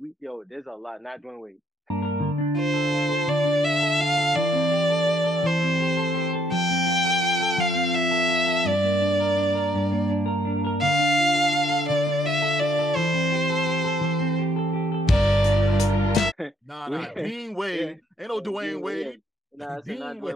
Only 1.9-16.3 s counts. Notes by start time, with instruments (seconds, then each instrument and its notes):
Already playing: clean electric guitar G2 A#3 D4 A#4
2.02 clean electric guitar A#4
2.20 clean electric guitar D3
2.38 clean electric guitar D4
2.55 clean electric guitar F4, violin C5
2.74 clean electric guitar A4
2.92 clean electric guitar F4
3.09 clean electric guitar A4
3.27 clean electric guitar D3, violin D5
3.45 clean electric guitar D4
3.63 clean electric guitar F4, violin E5
3.80 clean electric guitar A4
4.00 clean electric guitar F4, violin F5
4.18 clean electric guitar A4
4.35 clean electric guitar E3, violin D5
4.53 clean electric guitar C4
4.71 clean electric guitar G4
4.90 clean electric guitar A4
5.06 clean electric guitar G4
5.24 clean electric guitar A4
5.43 clean electric guitar E3, violin C5
5.62 clean electric guitar C4
5.80 clean electric guitar G4
5.97 clean electric guitar A4
6.15 clean electric guitar G4
6.33 clean electric guitar A4
6.51 clean electric guitar F3, violin G5
6.70 clean electric guitar C4
6.86 clean electric guitar F4
7.05 clean electric guitar A4
7.21 clean electric guitar F4
7.41 clean electric guitar A4
7.57 clean electric guitar F3, violin F5
7.75 clean electric guitar C4
7.94 clean electric guitar F4, violin E5
8.11 clean electric guitar A4
8.28 clean electric guitar F4
8.46 clean electric guitar A4
8.64 clean electric guitar G2, violin D5
8.84 clean electric guitar A#3
9.01 clean electric guitar D4
9.20 clean electric guitar A#4
9.36 clean electric guitar D4
9.55 clean electric guitar A#4
9.74 clean electric guitar G2
9.91 clean electric guitar A#3
10.10 clean electric guitar D4
10.26 clean electric guitar A#4
10.45 clean electric guitar D4
10.65 clean electric guitar A#4
10.81 clean electric guitar D3, violin F5
10.99 clean electric guitar D4
11.18 clean electric guitar F4
11.35 clean electric guitar A4
11.52 clean electric guitar F4
11.69 clean electric guitar A4
11.88 clean electric guitar D3, violin D5
12.06 clean electric guitar D4
12.25 clean electric guitar F4, violin E5
12.42 clean electric guitar A4
12.60 clean electric guitar F4, violin D5
12.79 clean electric guitar A4
12.96 clean electric guitar E3, violin C5
13.13 clean electric guitar C4
13.32 clean electric guitar G4
13.50 clean electric guitar A4
13.67 clean electric guitar G4
13.85 clean electric guitar A4
14.01 clean electric guitar E3
14.20 clean electric guitar C4
14.39 clean electric guitar G4
14.56 clean electric guitar A4
14.73 clean electric guitar G4
14.92 clean electric guitar A4
15.07 fingered electric bass G1, clean electric guitar G2, string section G3 D4 F4 A#4, violin D5, kick, crash
15.11 clean electric guitar A#4
15.44 clean electric guitar D4, closed hi-hat
15.80 clean electric guitar A#4, closed hi-hat
16.15 clean electric guitar F3, violin E5, snare, closed hi-hat